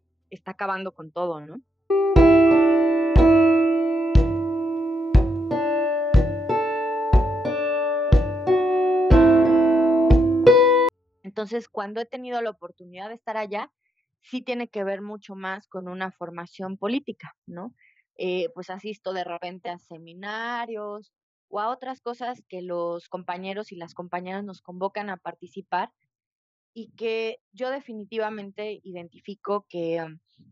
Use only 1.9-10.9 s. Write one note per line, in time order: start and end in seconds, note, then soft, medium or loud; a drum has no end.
1.90 2.16 G4 medium
2.16 2.76 E3 medium
2.16 3.16 E4 medium
2.16 kick medium
2.51 5.11 D4 soft
3.16 3.76 E2 medium
3.16 5.82 E4 medium
3.16 kick medium
4.15 4.76 E3 medium
4.15 kick medium
5.14 5.75 E2 medium
5.14 kick medium
5.51 7.44 D4 medium
6.14 6.75 E3 medium
6.14 kick medium
6.49 8.47 A4 medium
7.13 7.73 E2 medium
7.13 kick medium
7.45 9.07 D4 medium
8.12 8.72 E3 medium
8.12 kick medium
8.47 9.09 F#4 medium
9.10 9.71 A2 medium
9.10 10.10 A3 medium
9.10 10.89 C4 medium
9.10 9.45 E4 medium
9.10 kick medium
9.45 10.89 E4 soft
10.10 10.70 A3 medium
10.10 kick medium
10.46 10.89 B4 loud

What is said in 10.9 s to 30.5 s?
Entonces, cuando he tenido la oportunidad de estar allá, sí tiene que ver mucho más con una formación política, ¿no? Eh, pues asisto de repente a seminarios o a otras cosas que los compañeros y las compañeras nos convocan a participar y que yo definitivamente identifico que,